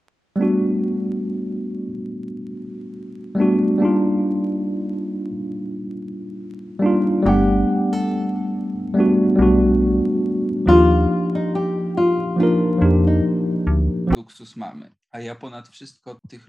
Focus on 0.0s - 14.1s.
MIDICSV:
0, 0, Header, 1, 4, 480
1, 0, Start_track
1, 0, Tempo, 857143
1, 220, Time_signature, 4, 2, 24, 8
1, 7923, End_track
2, 0, Start_track
2, 0, Title_t, "Nylon-string guitar"
2, 0, Program_c, 0, 24
2, 4067, Note_on_c, 0, 67, 103
2, 4439, Note_off_c, 0, 67, 0
2, 4439, Note_on_c, 0, 69, 77
2, 5133, Note_off_c, 0, 69, 0
2, 5983, Note_on_c, 0, 65, 112
2, 6331, Note_off_c, 0, 65, 0
2, 6357, Note_on_c, 0, 63, 67
2, 6451, Note_off_c, 0, 63, 0
2, 6469, Note_on_c, 0, 67, 74
2, 6682, Note_off_c, 0, 67, 0
2, 6705, Note_on_c, 0, 65, 73
2, 6920, Note_off_c, 0, 65, 0
2, 6943, Note_on_c, 0, 65, 64
2, 7291, Note_off_c, 0, 65, 0
2, 7320, Note_on_c, 0, 63, 55
2, 7414, Note_off_c, 0, 63, 0
2, 7923, End_track
3, 0, Start_track
3, 0, Title_t, "Tine electric piano"
3, 0, Program_c, 1, 4
3, 200, Note_on_c, 1, 55, 75
3, 209, Note_on_c, 1, 57, 62
3, 220, Note_on_c, 1, 59, 60
3, 229, Note_on_c, 1, 62, 71
3, 237, Note_on_c, 1, 66, 81
3, 337, Control_c, 1, 64, 127
3, 1040, Note_off_c, 1, 55, 0
3, 1045, Note_off_c, 1, 57, 0
3, 1050, Note_off_c, 1, 59, 0
3, 1054, Note_off_c, 1, 62, 0
3, 1059, Note_off_c, 1, 66, 0
3, 1876, Note_on_c, 1, 55, 76
3, 1884, Note_on_c, 1, 57, 78
3, 1894, Note_on_c, 1, 59, 70
3, 1903, Note_on_c, 1, 62, 80
3, 1912, Note_on_c, 1, 66, 89
3, 2096, Note_off_c, 1, 55, 0
3, 2100, Note_off_c, 1, 57, 0
3, 2105, Note_off_c, 1, 59, 0
3, 2110, Note_off_c, 1, 62, 0
3, 2114, Note_off_c, 1, 66, 0
3, 2119, Note_on_c, 1, 55, 70
3, 2127, Note_on_c, 1, 58, 75
3, 2138, Note_on_c, 1, 62, 71
3, 2146, Note_on_c, 1, 63, 71
3, 2147, Control_c, 1, 64, 0
3, 2155, Note_on_c, 1, 65, 81
3, 2259, Control_c, 1, 64, 127
3, 2959, Note_off_c, 1, 55, 0
3, 2964, Note_off_c, 1, 58, 0
3, 2969, Note_off_c, 1, 62, 0
3, 2973, Note_off_c, 1, 63, 0
3, 2977, Note_off_c, 1, 65, 0
3, 3804, Note_on_c, 1, 55, 81
3, 3814, Note_on_c, 1, 58, 72
3, 3821, Note_on_c, 1, 62, 75
3, 3831, Note_on_c, 1, 63, 68
3, 3841, Note_on_c, 1, 65, 86
3, 4020, Note_off_c, 1, 55, 0
3, 4025, Note_off_c, 1, 58, 0
3, 4029, Note_off_c, 1, 62, 0
3, 4034, Note_off_c, 1, 63, 0
3, 4039, Note_off_c, 1, 65, 0
3, 4046, Note_on_c, 1, 55, 76
3, 4054, Note_on_c, 1, 57, 67
3, 4065, Note_on_c, 1, 59, 66
3, 4067, Control_c, 1, 64, 0
3, 4071, Note_on_c, 1, 62, 57
3, 4082, Note_on_c, 1, 78, 75
3, 4172, Control_c, 1, 64, 127
3, 4883, Note_off_c, 1, 55, 0
3, 4887, Note_off_c, 1, 57, 0
3, 4892, Note_off_c, 1, 59, 0
3, 4895, Note_off_c, 1, 62, 0
3, 4901, Note_off_c, 1, 78, 0
3, 5004, Note_on_c, 1, 55, 80
3, 5012, Note_on_c, 1, 57, 79
3, 5022, Note_on_c, 1, 59, 71
3, 5032, Note_on_c, 1, 62, 66
3, 5040, Note_on_c, 1, 66, 90
3, 5221, Note_off_c, 1, 55, 0
3, 5224, Note_off_c, 1, 57, 0
3, 5229, Note_off_c, 1, 59, 0
3, 5235, Note_off_c, 1, 62, 0
3, 5239, Note_off_c, 1, 66, 0
3, 5239, Note_on_c, 1, 55, 72
3, 5250, Note_on_c, 1, 57, 61
3, 5258, Note_on_c, 1, 59, 64
3, 5268, Note_on_c, 1, 62, 67
3, 5276, Note_on_c, 1, 66, 87
3, 5875, Note_off_c, 1, 55, 0
3, 5880, Note_off_c, 1, 57, 0
3, 5884, Note_off_c, 1, 59, 0
3, 5889, Note_off_c, 1, 62, 0
3, 5894, Note_off_c, 1, 66, 0
3, 5968, Note_on_c, 1, 53, 68
3, 5977, Note_on_c, 1, 58, 56
3, 5986, Note_on_c, 1, 62, 54
3, 5988, Control_c, 1, 64, 0
3, 5996, Note_on_c, 1, 63, 63
3, 6004, Note_on_c, 1, 67, 78
3, 6093, Control_c, 1, 64, 127
3, 6804, Note_off_c, 1, 53, 0
3, 6808, Note_off_c, 1, 58, 0
3, 6813, Note_off_c, 1, 62, 0
3, 6818, Note_off_c, 1, 63, 0
3, 6822, Note_off_c, 1, 67, 0
3, 6925, Note_on_c, 1, 53, 64
3, 6933, Note_on_c, 1, 58, 65
3, 6942, Note_on_c, 1, 62, 61
3, 6951, Note_on_c, 1, 63, 57
3, 6961, Note_on_c, 1, 70, 75
3, 7141, Note_off_c, 1, 53, 0
3, 7145, Note_off_c, 1, 58, 0
3, 7149, Note_off_c, 1, 62, 0
3, 7154, Note_off_c, 1, 63, 0
3, 7156, Note_on_c, 1, 53, 66
3, 7159, Note_off_c, 1, 70, 0
3, 7165, Note_on_c, 1, 58, 59
3, 7175, Note_on_c, 1, 62, 60
3, 7186, Note_on_c, 1, 63, 49
3, 7195, Note_on_c, 1, 67, 64
3, 7794, Note_off_c, 1, 53, 0
3, 7798, Note_off_c, 1, 58, 0
3, 7803, Note_off_c, 1, 62, 0
3, 7808, Note_off_c, 1, 63, 0
3, 7813, Note_off_c, 1, 67, 0
3, 7880, Note_on_c, 1, 53, 66
3, 7890, Note_on_c, 1, 58, 63
3, 7899, Note_on_c, 1, 60, 68
3, 7907, Control_c, 1, 64, 0
3, 7923, Note_off_c, 1, 53, 0
3, 7923, Note_off_c, 1, 58, 0
3, 7923, Note_off_c, 1, 60, 0
3, 7923, End_track
4, 0, Start_track
4, 0, Title_t, "FM bass"
4, 0, Program_c, 2, 39
4, 4063, Note_on_c, 2, 31, 109
4, 4280, Note_off_c, 2, 31, 0
4, 5257, Note_on_c, 2, 35, 87
4, 5608, Note_off_c, 2, 35, 0
4, 5976, Note_on_c, 2, 39, 99
4, 6197, Note_off_c, 2, 39, 0
4, 7177, Note_on_c, 2, 41, 93
4, 7398, Note_off_c, 2, 41, 0
4, 7654, Note_on_c, 2, 38, 95
4, 7777, Note_off_c, 2, 38, 0
4, 7898, Note_on_c, 2, 34, 109
4, 7923, Note_off_c, 2, 34, 0
4, 7923, End_track
0, 0, End_of_file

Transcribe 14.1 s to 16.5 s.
luksus mamy. A ja ponad wszystko tych